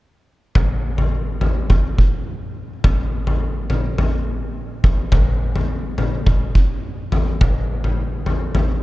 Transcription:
0, 0, Header, 1, 2, 480
1, 0, Start_track
1, 0, Tempo, 571429
1, 466, Time_signature, 4, 2, 24, 8
1, 7411, End_track
2, 0, Start_track
2, 0, Title_t, "Drums"
2, 464, Note_on_c, 9, 43, 75
2, 467, Note_on_c, 9, 36, 68
2, 548, Note_off_c, 9, 43, 0
2, 551, Note_off_c, 9, 36, 0
2, 824, Note_on_c, 9, 43, 54
2, 908, Note_off_c, 9, 43, 0
2, 1186, Note_on_c, 9, 43, 52
2, 1270, Note_off_c, 9, 43, 0
2, 1426, Note_on_c, 9, 43, 55
2, 1429, Note_on_c, 9, 36, 64
2, 1510, Note_off_c, 9, 43, 0
2, 1513, Note_off_c, 9, 36, 0
2, 1667, Note_on_c, 9, 36, 68
2, 1751, Note_off_c, 9, 36, 0
2, 2387, Note_on_c, 9, 43, 76
2, 2389, Note_on_c, 9, 36, 76
2, 2471, Note_off_c, 9, 43, 0
2, 2473, Note_off_c, 9, 36, 0
2, 2747, Note_on_c, 9, 43, 53
2, 2831, Note_off_c, 9, 43, 0
2, 3106, Note_on_c, 9, 43, 53
2, 3190, Note_off_c, 9, 43, 0
2, 3347, Note_on_c, 9, 43, 60
2, 3431, Note_off_c, 9, 43, 0
2, 4064, Note_on_c, 9, 43, 58
2, 4065, Note_on_c, 9, 36, 77
2, 4148, Note_off_c, 9, 43, 0
2, 4149, Note_off_c, 9, 36, 0
2, 4300, Note_on_c, 9, 43, 81
2, 4304, Note_on_c, 9, 36, 73
2, 4384, Note_off_c, 9, 43, 0
2, 4388, Note_off_c, 9, 36, 0
2, 4667, Note_on_c, 9, 43, 53
2, 4751, Note_off_c, 9, 43, 0
2, 5023, Note_on_c, 9, 43, 51
2, 5107, Note_off_c, 9, 43, 0
2, 5262, Note_on_c, 9, 43, 58
2, 5264, Note_on_c, 9, 36, 66
2, 5346, Note_off_c, 9, 43, 0
2, 5348, Note_off_c, 9, 36, 0
2, 5504, Note_on_c, 9, 36, 75
2, 5588, Note_off_c, 9, 36, 0
2, 5982, Note_on_c, 9, 43, 58
2, 6066, Note_off_c, 9, 43, 0
2, 6224, Note_on_c, 9, 43, 77
2, 6226, Note_on_c, 9, 36, 77
2, 6308, Note_off_c, 9, 43, 0
2, 6310, Note_off_c, 9, 36, 0
2, 6587, Note_on_c, 9, 43, 51
2, 6671, Note_off_c, 9, 43, 0
2, 6940, Note_on_c, 9, 43, 50
2, 7024, Note_off_c, 9, 43, 0
2, 7179, Note_on_c, 9, 43, 62
2, 7263, Note_off_c, 9, 43, 0
2, 7411, End_track
0, 0, End_of_file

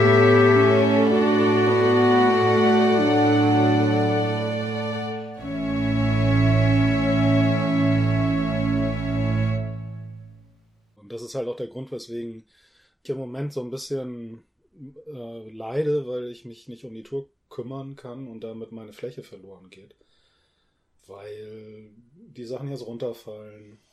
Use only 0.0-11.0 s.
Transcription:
0, 0, Header, 1, 7, 480
1, 0, Start_track
1, 0, Key_signature, 3, "major"
1, 0, Tempo, 1111111
1, 476, Time_signature, 6, 3, 24, 8
1, 476, Tempo, 1212121
1, 956, Tempo, 1425178
1, 1436, Tempo, 1671309
1, 1916, Tempo, 1612903
1, 3568, End_track
2, 0, Start_track
2, 0, Title_t, "Violin section"
2, 0, Program_c, 0, 48
2, 0, Note_on_c, 0, 76, 52
2, 461, Note_off_c, 0, 76, 0
2, 487, Note_on_c, 0, 78, 56
2, 1823, Note_off_c, 0, 78, 0
2, 1920, Note_on_c, 0, 76, 38
2, 3118, Note_off_c, 0, 76, 0
2, 3568, End_track
3, 0, Start_track
3, 0, Title_t, "Violin section"
3, 0, Program_c, 1, 48
3, 0, Note_on_c, 1, 69, 46
3, 0, Note_on_c, 1, 73, 50
3, 459, Note_off_c, 1, 73, 0
3, 480, Note_on_c, 1, 74, 46
3, 1806, Note_off_c, 1, 69, 0
3, 1809, Note_off_c, 1, 74, 0
3, 1918, Note_on_c, 1, 73, 33
3, 3115, Note_off_c, 1, 73, 0
3, 3568, End_track
4, 0, Start_track
4, 0, Title_t, "Clarinet"
4, 0, Program_c, 2, 71
4, 0, Note_on_c, 2, 67, 78
4, 401, Note_off_c, 2, 67, 0
4, 474, Note_on_c, 2, 66, 69
4, 1185, Note_on_c, 2, 62, 65
4, 1190, Note_off_c, 2, 66, 0
4, 1674, Note_off_c, 2, 62, 0
4, 1916, Note_on_c, 2, 61, 41
4, 3114, Note_off_c, 2, 61, 0
4, 3568, End_track
5, 0, Start_track
5, 0, Title_t, "Viola section"
5, 0, Program_c, 3, 48
5, 3, Note_on_c, 3, 59, 49
5, 236, Note_off_c, 3, 59, 0
5, 238, Note_on_c, 3, 61, 52
5, 479, Note_off_c, 3, 61, 0
5, 479, Note_on_c, 3, 62, 58
5, 706, Note_off_c, 3, 62, 0
5, 710, Note_on_c, 3, 59, 54
5, 957, Note_off_c, 3, 59, 0
5, 957, Note_on_c, 3, 57, 44
5, 1185, Note_off_c, 3, 57, 0
5, 1188, Note_on_c, 3, 54, 38
5, 1553, Note_off_c, 3, 54, 0
5, 1917, Note_on_c, 3, 61, 32
5, 3114, Note_off_c, 3, 61, 0
5, 3568, End_track
6, 0, Start_track
6, 0, Title_t, "Cello section"
6, 0, Program_c, 4, 48
6, 0, Note_on_c, 4, 45, 46
6, 1807, Note_off_c, 4, 45, 0
6, 1917, Note_on_c, 4, 45, 31
6, 3114, Note_off_c, 4, 45, 0
6, 3568, End_track
7, 0, Start_track
7, 0, Title_t, "Double bass section"
7, 0, Program_c, 5, 48
7, 1916, Note_on_c, 5, 33, 34
7, 3113, Note_off_c, 5, 33, 0
7, 3568, End_track
0, 0, End_of_file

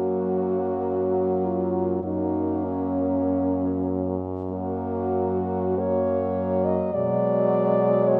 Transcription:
0, 0, Header, 1, 5, 480
1, 0, Start_track
1, 0, Key_signature, 6, "major"
1, 0, Tempo, 1200000
1, 813, Time_signature, 4, 2, 24, 8
1, 1285, Tempo, 1284797
1, 2245, Tempo, 1145038
1, 3256, End_track
2, 0, Start_track
2, 0, Title_t, "French horn"
2, 0, Program_c, 0, 60
2, 0, Note_on_c, 0, 66, 50
2, 577, Note_on_c, 0, 65, 40
2, 583, Note_off_c, 0, 66, 0
2, 811, Note_off_c, 0, 65, 0
2, 813, Note_on_c, 0, 63, 46
2, 1057, Note_on_c, 0, 61, 48
2, 1063, Note_off_c, 0, 63, 0
2, 1660, Note_off_c, 0, 61, 0
2, 1772, Note_on_c, 0, 66, 54
2, 2251, Note_on_c, 0, 73, 59
2, 2257, Note_off_c, 0, 66, 0
2, 2609, Note_on_c, 0, 75, 60
2, 2615, Note_off_c, 0, 73, 0
2, 2728, Note_on_c, 0, 74, 63
2, 2735, Note_off_c, 0, 75, 0
2, 3207, Note_on_c, 0, 73, 70
2, 3214, Note_off_c, 0, 74, 0
2, 3256, Note_off_c, 0, 73, 0
2, 3256, End_track
3, 0, Start_track
3, 0, Title_t, "French horn"
3, 0, Program_c, 1, 60
3, 0, Note_on_c, 1, 58, 32
3, 797, Note_off_c, 1, 58, 0
3, 816, Note_on_c, 1, 58, 35
3, 1642, Note_off_c, 1, 58, 0
3, 1767, Note_on_c, 1, 58, 42
3, 2229, Note_off_c, 1, 58, 0
3, 2244, Note_on_c, 1, 58, 44
3, 2718, Note_off_c, 1, 58, 0
3, 2732, Note_on_c, 1, 56, 48
3, 3256, Note_off_c, 1, 56, 0
3, 3256, End_track
4, 0, Start_track
4, 0, Title_t, "French horn"
4, 0, Program_c, 2, 60
4, 0, Note_on_c, 2, 54, 34
4, 794, Note_off_c, 2, 54, 0
4, 812, Note_on_c, 2, 54, 38
4, 1640, Note_off_c, 2, 54, 0
4, 1768, Note_on_c, 2, 54, 40
4, 2229, Note_off_c, 2, 54, 0
4, 2242, Note_on_c, 2, 54, 44
4, 2716, Note_off_c, 2, 54, 0
4, 2730, Note_on_c, 2, 54, 46
4, 3256, Note_off_c, 2, 54, 0
4, 3256, End_track
5, 0, Start_track
5, 0, Title_t, "French horn"
5, 0, Program_c, 3, 60
5, 0, Note_on_c, 3, 42, 33
5, 794, Note_off_c, 3, 42, 0
5, 812, Note_on_c, 3, 42, 36
5, 2659, Note_off_c, 3, 42, 0
5, 2730, Note_on_c, 3, 47, 46
5, 3256, Note_off_c, 3, 47, 0
5, 3256, End_track
0, 0, End_of_file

